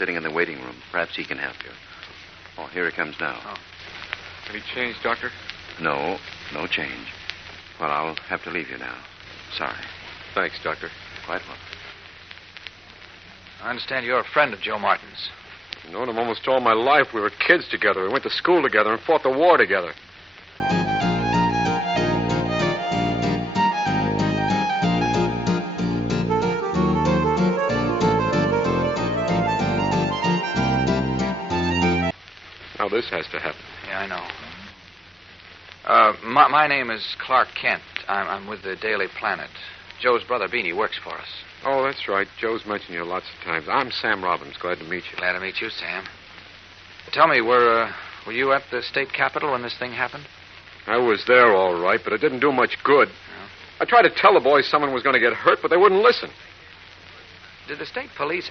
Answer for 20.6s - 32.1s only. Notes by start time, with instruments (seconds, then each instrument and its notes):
Already playing: violin G5
20.69 tuba G#1, steel-string acoustic guitar F3 C4 D#4 G#4, violin G#5
20.87 violin G5
21.00 tuba A#1, steel-string acoustic guitar F3 G#3 D4 F4 A#4, violin F5
21.21 violin G#5
21.33 steel-string acoustic guitar F3 G#3 D4 F4 A#4, violin A#5
21.52 violin G#5
21.65 steel-string acoustic guitar F3 G#3 D4 F4 A#4, violin G5
21.84 violin F5
21.95 tuba A#1, steel-string acoustic guitar D#3 G#3 D#4 F4 A#4, violin D#5
22.16 violin G#4
22.28 steel-string acoustic guitar D#3 G#3 D#4 F4 A#4, violin C5
22.47 violin D#5
22.59 steel-string acoustic guitar D#3 G#3 D#4 F4 A#4, violin D5
22.79 violin F5
22.91 tuba A#1, steel-string acoustic guitar D#3 G3 A#3 D4 G4
23.22 steel-string acoustic guitar D#3 G3 A#3 D4 G4
23.55 steel-string acoustic guitar D#3 G3 A#3 D4 G4, violin A#5
23.74 violin G#5
23.86 tuba G#1, steel-string acoustic guitar D#3 G3 C4 D#4 G#4, violin G5
24.04 violin A#4
24.17 steel-string acoustic guitar D#3 G3 C4 D#4 G#4, violin D#5
24.37 violin G5
24.48 steel-string acoustic guitar D#3 G3 C4 D#4 G#4, violin G#5
24.69 violin G5
24.82 tuba A#1, steel-string acoustic guitar F3 G#3 D4 F4 A#4, violin F5
25.01 violin G#5
25.13 steel-string acoustic guitar F3 G#3 D4 F4 A#4
25.47 steel-string acoustic guitar F3 G#3 D4 F4 A#4
25.78 tuba A#1, steel-string acoustic guitar D3 F3 A#3 D4 G4
26.10 steel-string acoustic guitar D3 F3 A#3 D4 G4
26.29 accordion A4
26.42 steel-string acoustic guitar D3 F3 A#3 D4 G4, accordion A#4
26.62 accordion G4
26.72 tuba D#2, steel-string acoustic guitar D#3 F#3 A#3 F4, accordion F#4
26.94 accordion A4
27.05 steel-string acoustic guitar D#3 F#3 A#3 F4, accordion C5
27.24 accordion A4
27.37 steel-string acoustic guitar D#3 F#3 A#3 F4, accordion A#4
27.56 accordion C#5
27.68 tuba A#1, steel-string acoustic guitar D3 F3 A#3 D4 A4, accordion D5
27.88 accordion F4
28.00 tuba A1, steel-string acoustic guitar D3 F3 A#3 D4 A4, accordion A4
28.18 accordion C5
28.31 tuba G1, steel-string acoustic guitar D3 F3 A#3 D4 A4, accordion D5
28.51 accordion A#4
28.64 tuba F1, steel-string acoustic guitar F3 C4 D#4 A4, accordion C5
28.83 accordion D5
28.96 tuba A#1, steel-string acoustic guitar F3 C4 D#4 A4, accordion D#5
29.16 accordion E5
29.28 tuba A1, steel-string acoustic guitar F3 C4 D#4 A4, accordion F5
29.47 accordion A5
29.59 tuba G1, steel-string acoustic guitar D3 F3 A#3 D4 G4, accordion G5
29.78 accordion A#5
29.91 steel-string acoustic guitar D3 F3 A#3 D4 G4, accordion A5
30.11 accordion C6
30.22 steel-string acoustic guitar D3 F3 A#3 D4 G4, accordion A#5
30.43 accordion G5
30.55 tuba C2, steel-string acoustic guitar C3 G3 A#3 E4 G4
30.87 steel-string acoustic guitar C3 G3 A#3 E4 G4
31.19 steel-string acoustic guitar C3 G3 A#3 E4 G4
31.50 tuba F2, steel-string acoustic guitar F3 C4 D#4 A4, accordion A5
31.70 accordion A#5
31.82 steel-string acoustic guitar F3 C4 D#4 A4, accordion G5
32.01 accordion E5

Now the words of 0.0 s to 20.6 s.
sitting in the waiting room. Perhaps he can help you. Oh, here he comes now. Oh. Any change, Doctor? No, no change. Well, I'll have to leave you now. Sorry. Thanks, Doctor. Quite well. I understand you're a friend of Joe Martin's. I've known him almost all my life. We were kids together. We went to school together and fought the war together.